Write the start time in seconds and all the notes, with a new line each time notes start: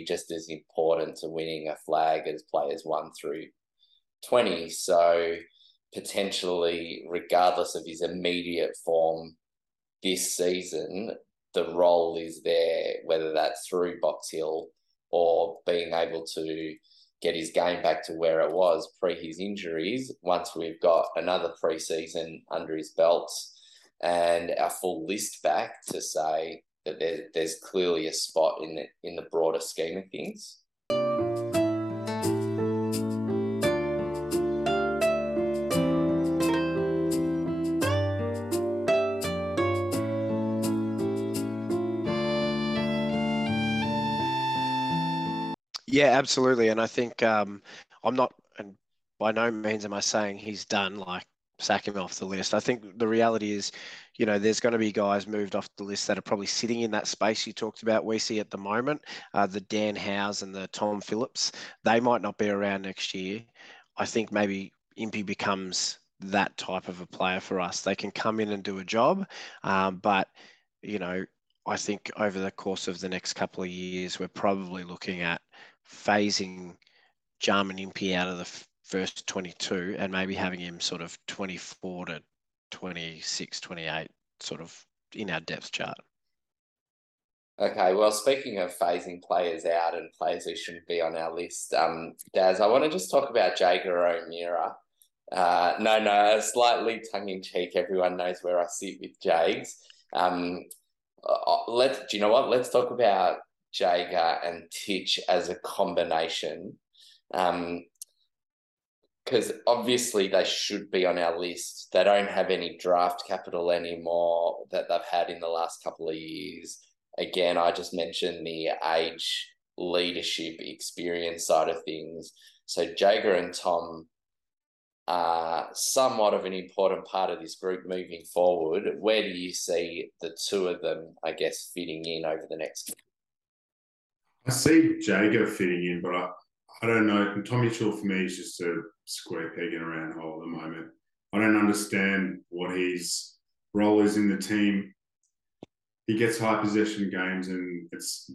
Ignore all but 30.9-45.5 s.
Already playing: C3 A#3 D4 F4 G4 D5
31.18 A#2 F4
31.36 shaker
31.54 A2 E4 E5, shaker
31.90 G3
32.06 A3, shaker
32.23 A2 E4 G4, shaker
32.41 shaker
32.58 A3 A4
32.93 C#4, shaker
33.10 shaker
33.28 E4 G4
33.62 D2 D4 F4 D5, shaker
33.99 A3
34.15 shaker
34.32 D4 F4, shaker
34.66 F4 G4 F5
35.01 D4 E5, shaker
35.36 F4
35.55 shaker
35.71 E2 E3 G3 C4 D5, shaker
35.75 E4
36.09 G3
36.25 shaker
36.40 C4 E4 C5, shaker
36.48 A#4
36.53 C5
36.75 E4 G4
37.12 C4, shaker
37.46 E4
37.64 shaker
37.81 G2 D4 G4 D5, shaker
38.19 A#3
38.35 shaker
38.52 D4 F4, shaker
38.87 G4 E5
39.22 F2 D5, shaker
39.57 G2 F4 C#5
39.75 shaker
39.92 A2 C#4 E4, shaker
40.29 A3
40.63 C#4 E4, shaker
40.99 E4 G4, shaker
41.17 shaker
41.35 C#4, shaker
41.70 E4 F4, shaker
42.05 D2 D3 A3 D4 F4 D5
42.41 D4
42.75 D3 E5
43.10 A3 F5
43.46 A2 G5
43.82 A#2 A5
44.19 C3 E4
44.55 C4
44.90 E3
45.25 A3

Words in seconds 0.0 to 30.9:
just as important to winning a flag as players 1 through 20. So potentially, regardless of his immediate form this season, the role is there, whether that's through Box Hill or being able to get his game back to where it was pre his injuries. Once we've got another preseason under his belts and our full list back to say that there, there's clearly a spot in the in the broader scheme of things.